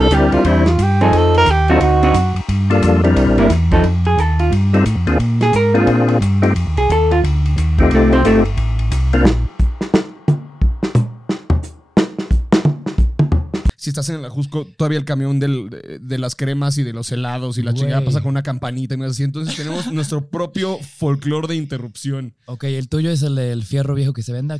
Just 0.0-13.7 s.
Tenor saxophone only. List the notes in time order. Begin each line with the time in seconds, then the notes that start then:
0.00 A4
0.14 G4
0.33 F4
0.48 E4
0.68 F4
0.82 G4
1.01 G#4
1.17 A4
1.37 A#4
1.50 G4
1.69 F4
1.83 F#4